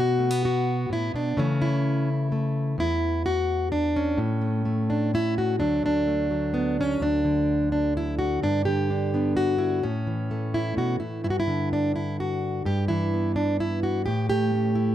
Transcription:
Already playing: B2 F#4
0.19 A3
0.31 B3
0.45 F#4
0.90 A2 E4
1.14 B2 D4
1.37 C#3 E3 A3 C#4
1.62 E4
2.32 A3
2.78 E2 E4
3.26 F#4
3.72 D4
3.96 C#4
4.18 A2
4.41 A3
4.65 A3
4.90 D4
5.14 A3 E4
5.38 F#4
5.59 D2 D3 F#3 A3 D4
5.83 D3 D4
6.07 A3
6.31 F#3 A3
6.54 B3
6.81 C#4
7.00 D2 D4
7.25 D3
7.72 D4
7.97 E4
8.19 F#4
8.43 G2 D4
8.65 D3 G4
8.90 D4
9.14 B3 D4
9.37 F#4
9.58 E4
9.83 A2 C#4
10.07 E3
10.31 A3
10.54 E4
10.77 B2 F#4
11.00 A2 E4
11.24 G2 E4
11.30 F#4
11.40 E4
11.47 D3
11.73 D4
11.96 E4
12.20 F#4
12.65 G2 G4
12.88 E3 E4
13.14 B3
13.36 D4
13.60 E4
13.83 F#4
14.06 A2 G4
14.29 A3 G4
14.55 C#4
14.75 E4

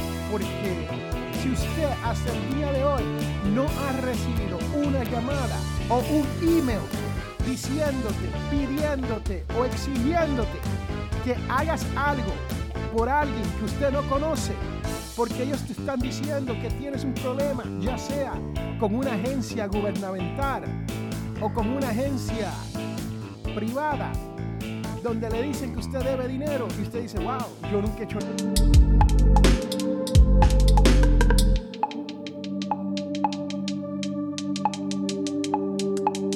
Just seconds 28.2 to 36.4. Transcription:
Already playing: G3 A#3 D4 A4 D5
28.21 closed hi-hat
28.39 closed hi-hat
28.56 F1, tambourine
28.74 G1 C5, kick, closed hi-hat
29.01 kick, low woodblock
29.09 closed hi-hat
29.19 closed hi-hat
29.36 closed hi-hat, low woodblock
29.44 snare, closed hi-hat
29.62 closed hi-hat
29.72 tambourine
29.80 closed hi-hat
30.07 tambourine
30.15 G1, kick, closed hi-hat
30.42 kick, snare, low woodblock
30.50 closed hi-hat
30.60 closed hi-hat
30.68 tambourine
30.77 closed hi-hat, low woodblock
30.85 snare, closed hi-hat
31.03 F1, cross-stick, closed hi-hat
31.21 cross-stick, closed hi-hat
31.30 cross-stick
31.38 tambourine
31.56 G3 D4 D5, closed hi-hat
31.74 closed hi-hat
31.83 low woodblock
31.91 closed hi-hat
32.09 closed hi-hat
32.27 closed hi-hat
32.44 closed hi-hat
32.62 closed hi-hat
32.71 low woodblock
32.97 closed hi-hat
33.15 closed hi-hat
33.24 low woodblock
33.33 closed hi-hat
33.50 closed hi-hat
33.68 closed hi-hat
34.03 closed hi-hat
34.38 G4, closed hi-hat
34.56 closed hi-hat
34.65 low woodblock
34.74 closed hi-hat
34.91 closed hi-hat
35.09 closed hi-hat
35.27 closed hi-hat
35.44 closed hi-hat
35.54 low woodblock
35.79 closed hi-hat
35.97 closed hi-hat
36.07 low woodblock
36.15 closed hi-hat
36.33 closed hi-hat

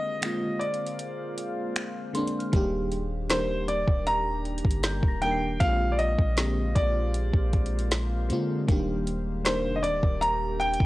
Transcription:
Already playing: D3 G#3 A#3 C4 F4 G#4 C5 D#5 F5
0.21 D3 G#3 A#3 C4, finger snap, closed hi-hat
0.25 F4
0.59 D5, closed hi-hat
0.74 closed hi-hat
0.86 closed hi-hat
0.99 closed hi-hat
1.38 closed hi-hat
1.76 finger snap, closed hi-hat
2.13 D3 G#3 A#3 C4 C6, closed hi-hat
2.17 D4
2.27 closed hi-hat
2.39 F6, closed hi-hat
2.52 D#1 D#3 G3 A#3 D4 G4, kick, closed hi-hat
2.92 closed hi-hat
3.29 D#3 G3 A#3 D4 C5, snare, closed hi-hat
3.33 A#4
3.68 D5, closed hi-hat
3.88 D#1, kick
4.07 A#5, closed hi-hat
4.45 closed hi-hat
4.58 closed hi-hat
4.65 G1, kick
4.71 closed hi-hat
4.83 G6, snare, closed hi-hat
5.03 D#1, kick
5.08 A#6
5.21 D#3 G3 A#3 D4 G5, closed hi-hat
5.25 A#4
5.31 C7
5.59 A#1 D3 G#3 A#3 C4 F4 C5 F5, kick, closed hi-hat
5.92 D5
5.99 D#5, closed hi-hat
6.19 A#1, kick
6.36 D3 G#3 A#3 C4, snare, closed hi-hat
6.40 G4
6.75 A#1 D5, kick, closed hi-hat
7.14 closed hi-hat
7.33 A#1, kick
7.53 kick, closed hi-hat
7.66 closed hi-hat
7.79 closed hi-hat
7.91 snare, closed hi-hat
8.29 D3 G#3 A#3 C4 F4, closed hi-hat
8.67 D#1 D#3 G3 A#3 D4 G4, kick, closed hi-hat
9.07 closed hi-hat
9.44 D#3 G3 A#3 D4 A#4 C5, snare, closed hi-hat
9.65 F1
9.76 D#5
9.83 D#1 D5, closed hi-hat
10.03 D#1, kick
10.21 A#5, closed hi-hat
10.60 G5, closed hi-hat
10.74 closed hi-hat
10.80 D#1, kick

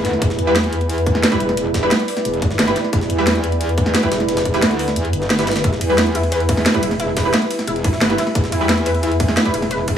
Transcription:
Already playing: E4 B4 E5
0.05 D2, snare, closed hi-hat
0.13 snare
0.22 E1 D5, kick, closed hi-hat
0.30 snare
0.39 E2, closed hi-hat
0.47 G3 E4 B4
0.56 snare, closed hi-hat
0.64 closed hi-hat
0.73 closed hi-hat
0.81 closed hi-hat
0.90 closed hi-hat, open hi-hat
0.98 closed hi-hat
1.06 kick, closed hi-hat
1.15 snare
1.23 snare, closed hi-hat
1.32 G3 E4 B4, kick, closed hi-hat
1.40 E1, closed hi-hat
1.49 snare, closed hi-hat
1.57 closed hi-hat
1.74 kick, snare, closed hi-hat
1.83 G3 E4 B4
1.91 snare, closed hi-hat
2.00 closed hi-hat
2.08 closed hi-hat, open hi-hat
2.17 snare, closed hi-hat
2.25 E1, closed hi-hat
2.34 closed hi-hat
2.42 kick, closed hi-hat
2.51 snare
2.59 G1, snare, closed hi-hat
2.67 G3 E4 B4, closed hi-hat
2.76 snare, closed hi-hat
2.84 snare
2.93 E1, kick, closed hi-hat
3.01 snare
3.10 E2, closed hi-hat
3.18 G3 E4 B4
3.27 snare, closed hi-hat
3.35 closed hi-hat
3.44 closed hi-hat
3.52 closed hi-hat
3.61 closed hi-hat, open hi-hat
3.69 closed hi-hat
3.78 kick, closed hi-hat
3.86 snare
3.95 snare, closed hi-hat
4.03 G3 E4 B4, kick, closed hi-hat
4.12 E1, snare, closed hi-hat
4.20 snare, closed hi-hat
4.29 snare, closed hi-hat
4.37 snare, closed hi-hat
4.45 kick, closed hi-hat
4.54 G3 E4 B4, snare, closed hi-hat
4.62 D2, snare, closed hi-hat
4.71 closed hi-hat
4.79 closed hi-hat, open hi-hat
4.88 snare, closed hi-hat
4.96 E2, closed hi-hat
5.05 closed hi-hat
5.13 G1, closed hi-hat
5.22 snare
5.30 snare, closed hi-hat
5.39 G3 E4 B4, snare, closed hi-hat
5.47 snare, closed hi-hat
5.51 snare, closed hi-hat
5.56 snare, closed hi-hat
5.64 E1 E4 E5, kick, closed hi-hat
5.73 snare
5.81 E2, closed hi-hat, ride
5.90 G3 E4 B4
5.98 E4, snare, closed hi-hat
6.06 closed hi-hat
6.15 E4, closed hi-hat, ride
6.23 closed hi-hat
6.32 B4, closed hi-hat, open hi-hat
6.40 closed hi-hat
6.49 E4, kick, closed hi-hat, ride
6.57 snare
6.66 snare, closed hi-hat
6.74 G3 E4 B4, kick, closed hi-hat
6.83 E1 E4, closed hi-hat, ride
6.91 snare, closed hi-hat
7.00 E4, closed hi-hat
7.17 B4, kick, snare, closed hi-hat, ride
7.25 G3 E4 B4
7.34 E4, snare, closed hi-hat
7.42 closed hi-hat
7.51 closed hi-hat, open hi-hat, ride
7.59 snare, closed hi-hat
7.67 E1 E4, closed hi-hat
7.76 closed hi-hat
7.84 E4, kick, closed hi-hat, ride
7.93 snare
8.01 G1 B4, snare, closed hi-hat
8.10 G3 E4 B4, closed hi-hat
8.18 E4, snare, closed hi-hat, ride
8.27 snare
8.35 E1, kick, closed hi-hat
8.44 snare
8.52 E2 E4, closed hi-hat, ride
8.61 G3 E4 B4
8.69 E4, snare, closed hi-hat
8.78 closed hi-hat
8.86 B4, closed hi-hat, ride
8.95 closed hi-hat
9.03 E4, closed hi-hat, open hi-hat
9.12 closed hi-hat
9.20 kick, closed hi-hat, ride
9.28 snare
9.37 E4, snare, closed hi-hat
9.45 G3 E4 B4, kick, closed hi-hat
9.54 E1 E4, closed hi-hat, ride
9.62 snare, closed hi-hat
9.71 B4, closed hi-hat
9.88 E4, kick, closed hi-hat, ride

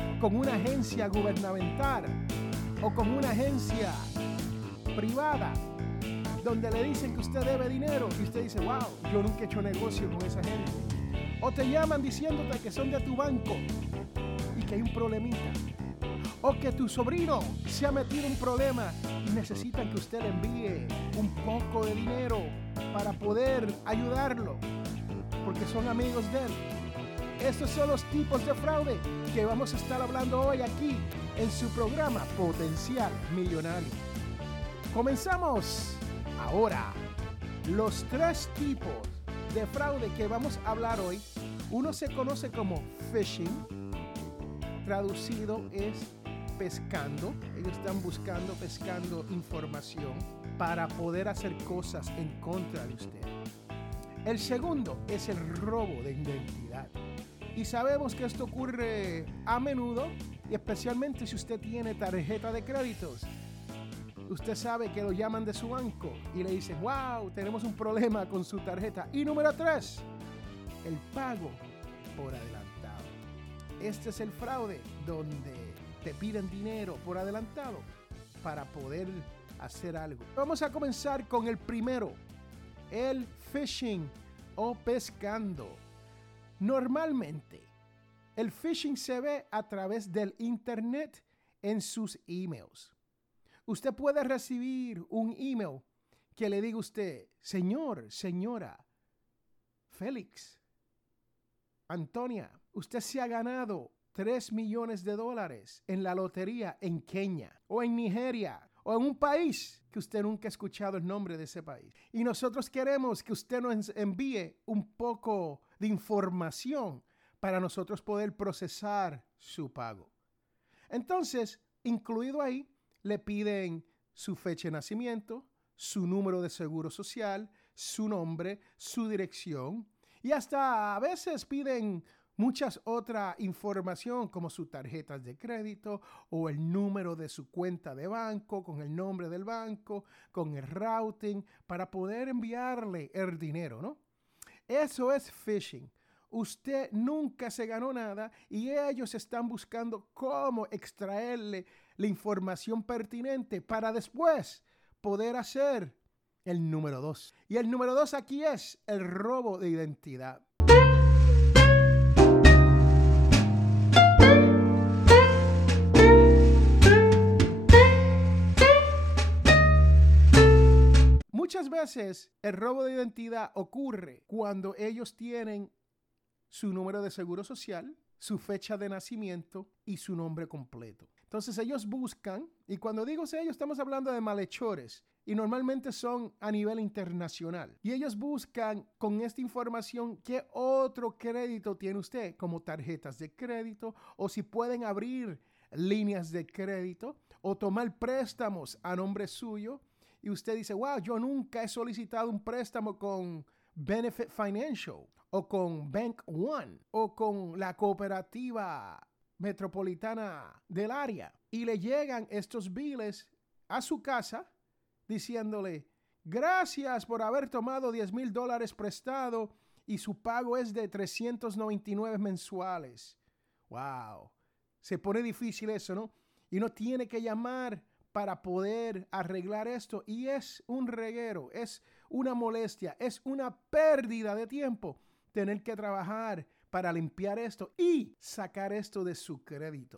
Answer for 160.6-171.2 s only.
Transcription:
Already playing: A3 C#4 D#4 F#4 A4
160.68 C#2 C5, brush sweep, snare
161.33 A#4
161.55 C2 C#5, snare, hi-hat pedal
162.16 C3 D#4 F4 G4, muted upright bass stroke, kick, snare
162.43 C#2 D#5, brush sweep, snare
163.31 G#2, snare, hi-hat pedal
163.92 F5, snare
164.18 G2 A#3 D4 F4 A4, brush sweep, snare
164.22 D5
165.06 F2, snare, hi-hat pedal
165.10 C5
165.68 snare
165.73 A#4
165.94 C2 A#3 D4 E4 G4, brush sweep, snare
165.99 A#4
166.59 A4
166.81 G2, snare, hi-hat pedal
166.86 A4
167.12 floor tom
167.40 muted upright bass stroke, floor tom
167.69 F2, brush sweep, kick, snare, crash
167.73 C5
168.57 D#2, snare, hi-hat pedal
168.61 D5
169.17 snare
169.45 D2 D#5, brush sweep, snare
170.33 C2 A4, snare, hi-hat pedal
170.94 snare

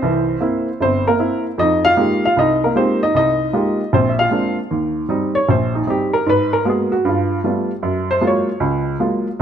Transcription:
Already playing: C4 C5
0.02 C2 E3
0.41 A#3 C4 E4
0.80 G1 C4 C5
1.07 A#3 A#4
1.19 A#3 C4 E4
1.58 F2 D#4 D#5
1.85 F4 F5
1.97 G#3 A#3 D#4 F4 G4
2.25 F4 F5
2.37 C2 D#4 D#5
2.64 A#3 A#4
2.75 G#3 A#3 C4 D#4 F4 G4 C5
3.03 D#4 D#5
3.14 C2 D#5
3.19 D#4
3.53 G#3 A#3 D#4 F4 G4
3.93 A#1 C4 C5
4.09 E5
4.19 F4 F5
4.31 G#3 A#3 C4 D4
4.71 D#2
5.09 G3 C4 D#4
5.35 C#5
5.49 A#1 C5
5.75 D#4
5.87 G3 C4 D#4 G4
6.13 A#4
6.26 G#2 B4
6.53 A#4
6.65 G#3 A#3 B3 F#4
6.69 G#4
6.92 F#4
7.05 G2
7.09 F4
7.44 G3 A3 B3 F4
7.83 F#2
8.11 C5
8.21 F#3 G#3 A#3 F4
8.27 C#5
8.60 C#2
9.00 F#3 G#3 A#3 F4

